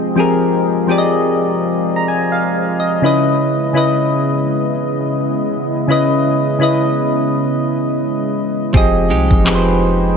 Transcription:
Already playing: F3 G#3 C4 G4 G#4 D#5 G5
0.15 F3 C4 F4 G4 G#4
0.20 A#4
0.87 F3 C4 G4 G#4
0.91 D5
0.98 D#5
1.96 A#5
2.08 G#5
2.32 F5
2.80 D#5
3.02 C#3 G#3 B3 C#4 E4 B4
3.06 D#5
3.73 C#3 C#4 E4 B4
3.77 D#5
5.87 C#3 C#4 E4 B4
5.92 D#5
6.59 C#3 C#4 E4 B4
6.63 D#5
8.73 F1 F3 G#3 C4 G4 G#4 G5, kick, closed hi-hat
8.77 D#5
9.10 C2 G#3 D#4 G4, closed hi-hat
9.31 F1, kick
9.44 F1 F3 C4 G4 G#4, clap, closed hi-hat
9.49 B4
9.55 C5

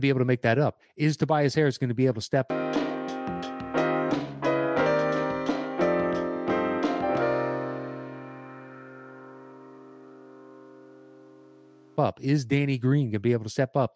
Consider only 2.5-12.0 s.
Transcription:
Already playing: D#3 C4 F4 G4 D#5
2.60 muted fretless electric bass stroke
2.73 snare, closed hi-hat
3.07 muted fretless electric bass stroke, closed hi-hat
3.27 F2, kick
3.42 closed hi-hat
3.60 kick
3.74 D#3 C4 F4 G4 D#5, closed hi-hat
4.10 C#2, snare, closed hi-hat
4.42 C#3 C#4 E4 B4 D#5, closed hi-hat
4.76 D#2 D#3 C4 G4 A#4 C5, kick, closed hi-hat
4.86 D5
4.99 closed hi-hat
5.12 snare, closed hi-hat
5.30 muted fretless electric bass stroke, kick
5.46 snare, closed hi-hat
5.78 F2 F3 C4 D#4 G4 A4 D5, closed hi-hat
6.00 kick
6.13 kick, closed hi-hat
6.35 muted fretless electric bass stroke
6.47 G2 F3 C4 D#4 G4 A4 C5, kick, closed hi-hat
6.83 C5 F5, snare, closed hi-hat
7.00 D5 G5, kick
7.09 C3 C4
7.14 C2 D#4 F4, kick, ride
7.20 A#4 D5

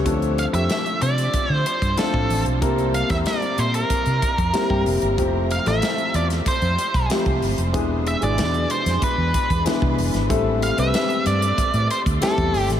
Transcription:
0.05 D2 F3 A3 C4 D4 A4, kick, closed hi-hat
0.22 closed hi-hat
0.38 F5, closed hi-hat
0.53 F2 F3 A3 C4 D4 G4 E5, closed hi-hat
0.70 snare, closed hi-hat
0.86 closed hi-hat
1.02 C3 D5, closed hi-hat
1.18 closed hi-hat
1.34 muted fingered electric bass stroke, kick, closed hi-hat
1.50 D3 C5
1.66 C5, closed hi-hat
1.82 G2, kick, closed hi-hat
1.97 F3 A3 C4 D4 F4 A4, snare, closed hi-hat
2.14 A2, kick
2.30 A1, open hi-hat
2.46 B1, closed hi-hat
2.61 C2 G3 A#3 C4 E4 A#4, kick, closed hi-hat
2.78 closed hi-hat
2.94 F5, closed hi-hat
3.09 E2 G3 A#3 C4 E4 A#4 E5, kick, snare, closed hi-hat
3.26 D5, snare, closed hi-hat
3.42 closed hi-hat
3.58 A#2 C5, closed hi-hat
3.74 A#4, closed hi-hat
3.90 muted fingered electric bass stroke, kick, closed hi-hat
4.06 C3, closed hi-hat
4.22 kick, closed hi-hat
4.38 F2, kick, closed hi-hat
4.53 G3 A#3 C4 E4 A#4 A#5, snare, closed hi-hat
4.70 G2 G5, kick
4.86 F1 E5, open hi-hat
5.02 G1, closed hi-hat
5.17 F1 F3 A3 C4 E4 G4, kick, closed hi-hat
5.51 F5, closed hi-hat
5.65 A1 A3 C4 E4 F4 A4 E5, snare, closed hi-hat
5.82 snare, closed hi-hat
5.98 closed hi-hat
6.14 E2 D5, closed hi-hat
6.30 snare, closed hi-hat
6.46 C5, muted fingered electric bass stroke, kick, closed hi-hat
6.62 F2, closed hi-hat
6.78 closed hi-hat
6.94 B1, kick, closed hi-hat
7.09 F3 A3 C4 E4 G4, snare, closed hi-hat
7.26 C2, kick, closed hi-hat
7.42 G1, open hi-hat
7.58 F1, closed hi-hat
7.73 E1 E3 G#3 B3 D4 G#4, kick, closed hi-hat
8.07 E5, closed hi-hat
8.21 G#1 B2 E3 G#3 D4 G#4 D5, closed hi-hat
8.38 E2, snare, closed hi-hat
8.54 closed hi-hat
8.70 C5, closed hi-hat
8.86 F2, snare, closed hi-hat
9.02 B4, muted fingered electric bass stroke, kick, closed hi-hat
9.18 E2
9.34 kick, closed hi-hat
9.50 E2, kick, closed hi-hat
9.65 E3 G#3 B3 D4 E4, snare, closed hi-hat
9.82 C2, kick
9.98 F1, open hi-hat
10.14 G#1, snare, closed hi-hat
10.29 A1 G3 A3 C4 E4 A4, kick, closed hi-hat
10.62 F5, closed hi-hat
10.77 C2 G3 A3 C4 E4 B4 E5, closed hi-hat
10.94 snare, closed hi-hat
11.10 closed hi-hat
11.26 G2 D5, closed hi-hat
11.42 closed hi-hat
11.58 muted fingered electric bass stroke, kick, closed hi-hat
11.74 A2, closed hi-hat
11.91 C5, closed hi-hat
12.06 D2, kick, closed hi-hat
12.21 G3 A3 C4 E4 A4, snare, closed hi-hat
12.38 E2, kick, closed hi-hat
12.54 G1, open hi-hat
12.70 A1, snare, closed hi-hat

